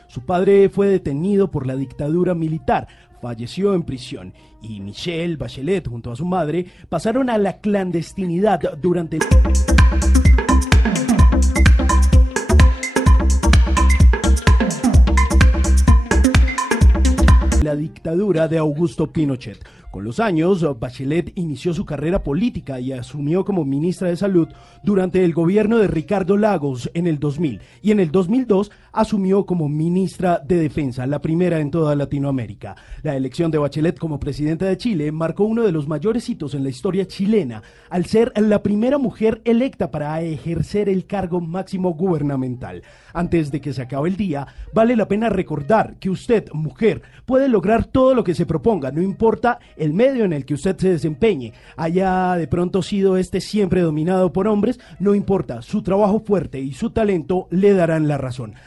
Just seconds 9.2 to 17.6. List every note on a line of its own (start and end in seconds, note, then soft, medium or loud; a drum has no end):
9.21 cross-stick medium
9.21 shaker medium
9.31 9.37 C4 medium
9.31 kick loud
9.31 shaker soft
9.45 9.62 C2 loud
9.55 open hi-hat loud
9.68 9.76 C2 medium
9.68 9.75 C4 medium
9.68 shaker medium
9.78 finger snap medium
9.78 kick loud
9.78 low woodblock medium
9.78 shaker soft
9.92 9.99 C2 medium
10.02 10.20 C2 medium
10.02 open hi-hat loud
10.15 10.20 C4 medium
10.15 shaker medium
10.25 kick loud
10.25 claves medium
10.25 shaker soft
10.38 cross-stick medium
10.49 10.59 C2 loud
10.49 10.57 C4 medium
10.49 open hi-hat medium
10.49 low woodblock medium
10.62 shaker medium
10.72 finger snap loud
10.72 kick loud
10.72 cross-stick medium
10.72 open hi-hat soft
10.72 shaker soft
10.85 cross-stick medium
10.85 mid tom medium
10.95 11.01 C4 medium
10.95 open hi-hat loud
11.09 mid tom loud
11.09 shaker soft
11.19 kick loud
11.19 low woodblock medium
11.19 shaker soft
11.32 11.49 C2 loud
11.32 11.39 C4 medium
11.42 open hi-hat loud
11.56 11.63 C2 medium
11.56 claves medium
11.56 shaker soft
11.66 finger snap medium
11.66 kick loud
11.66 shaker soft
11.79 11.87 C2 medium
11.79 11.84 C4 medium
11.89 12.08 C2 medium
11.89 open hi-hat loud
11.89 low woodblock medium
12.03 shaker medium
12.13 12.22 C4 medium
12.13 kick loud
12.13 shaker soft
12.36 cross-stick medium
12.36 open hi-hat medium
12.49 12.66 D2 loud
12.49 shaker soft
12.60 12.65 C4 medium
12.60 finger snap medium
12.60 kick loud
12.60 open hi-hat soft
12.60 low woodblock medium
12.60 shaker soft
12.83 open hi-hat loud
12.83 claves medium
12.96 13.03 C4 medium
12.96 cross-stick medium
12.96 shaker soft
13.06 kick loud
13.06 low woodblock medium
13.06 shaker soft
13.20 13.37 C2 loud
13.30 open hi-hat medium
13.43 13.51 C2 medium
13.43 13.46 A#3 medium
13.43 shaker medium
13.53 finger snap medium
13.53 kick loud
13.53 shaker soft
13.67 13.74 C2 medium
13.77 13.95 C2 medium
13.77 13.85 C4 medium
13.77 open hi-hat medium
13.77 low woodblock medium
13.90 claves medium
13.90 shaker medium
14.00 kick loud
14.00 shaker soft
14.13 cross-stick medium
14.24 14.34 C2 loud
14.24 14.27 A#3 medium
14.24 open hi-hat medium
14.37 shaker medium
14.47 finger snap medium
14.47 kick loud
14.47 cross-stick medium
14.47 open hi-hat soft
14.47 low woodblock medium
14.47 shaker soft
14.60 14.67 C4 medium
14.60 cross-stick medium
14.60 mid tom medium
14.70 open hi-hat medium
14.84 mid tom medium
14.84 shaker medium
14.94 kick loud
14.94 shaker soft
15.07 15.24 C2 loud
15.07 15.10 A#3 medium
15.17 open hi-hat medium
15.17 claves medium
15.17 low woodblock medium
15.31 15.38 C2 medium
15.31 shaker medium
15.41 15.50 C4 medium
15.41 finger snap medium
15.41 kick loud
15.41 shaker soft
15.54 15.62 C2 medium
15.64 15.83 C2 medium
15.64 open hi-hat medium
15.78 shaker medium
15.88 15.91 A#3 medium
15.88 kick loud
15.88 low woodblock medium
15.88 shaker soft
16.11 16.21 C2 loud
16.11 cross-stick medium
16.11 open hi-hat medium
16.24 16.31 C4 medium
16.24 shaker medium
16.35 finger snap medium
16.35 kick loud
16.35 open hi-hat soft
16.35 shaker soft
16.48 claves medium
16.58 open hi-hat medium
16.58 low woodblock medium
16.71 16.74 A#3 medium
16.71 cross-stick medium
16.71 shaker medium
16.81 kick loud
16.81 shaker soft
16.95 17.12 C2 loud
17.05 17.14 C4 medium
17.05 open hi-hat medium
17.18 17.26 C2 loud
17.18 shaker medium
17.28 finger snap medium
17.28 kick loud
17.28 low woodblock medium
17.28 shaker soft
17.42 17.49 C2 medium
17.52 17.62 C2 medium
17.52 17.55 A#3 medium
17.52 open hi-hat medium